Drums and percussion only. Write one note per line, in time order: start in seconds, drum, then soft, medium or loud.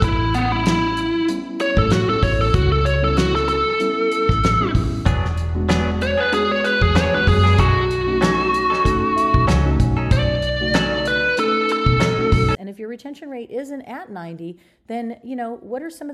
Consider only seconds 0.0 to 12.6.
0.02 kick loud
0.02 closed hi-hat medium
0.34 closed hi-hat medium
0.66 snare loud
0.66 closed hi-hat medium
0.97 closed hi-hat medium
1.28 closed hi-hat medium
1.60 closed hi-hat medium
1.77 kick medium
1.90 snare loud
1.90 closed hi-hat medium
2.23 kick medium
2.23 open hi-hat medium
2.54 kick loud
2.54 closed hi-hat medium
2.86 closed hi-hat medium
3.17 snare loud
3.17 closed hi-hat medium
3.35 snare soft
3.48 closed hi-hat medium
3.80 closed hi-hat medium
4.12 closed hi-hat medium
4.29 kick medium
4.29 snare soft
4.44 snare loud
4.44 closed hi-hat medium
4.75 kick medium
4.75 open hi-hat medium
5.06 kick loud
5.06 closed hi-hat loud
5.25 snare soft
5.37 closed hi-hat medium
5.69 snare loud
5.69 closed hi-hat medium
6.01 closed hi-hat medium
6.33 closed hi-hat medium
6.65 closed hi-hat medium
6.81 kick medium
6.95 snare loud
6.95 closed hi-hat medium
7.27 kick medium
7.27 open hi-hat medium
7.46 snare soft
7.58 kick loud
7.58 closed hi-hat medium
7.91 closed hi-hat medium
8.22 snare loud
8.22 closed hi-hat medium
8.54 closed hi-hat medium
8.73 snare soft
8.85 kick medium
8.85 closed hi-hat medium
9.18 closed hi-hat medium
9.34 kick medium
9.48 snare loud
9.48 closed hi-hat medium
9.80 kick medium
9.80 closed hi-hat medium
10.11 kick loud
10.11 closed hi-hat medium
10.42 closed hi-hat medium
10.74 snare loud
10.74 closed hi-hat medium
11.05 closed hi-hat medium
11.37 closed hi-hat medium
11.69 closed hi-hat medium
11.86 kick medium
12.00 snare loud
12.00 closed hi-hat medium
12.32 kick medium
12.32 open hi-hat medium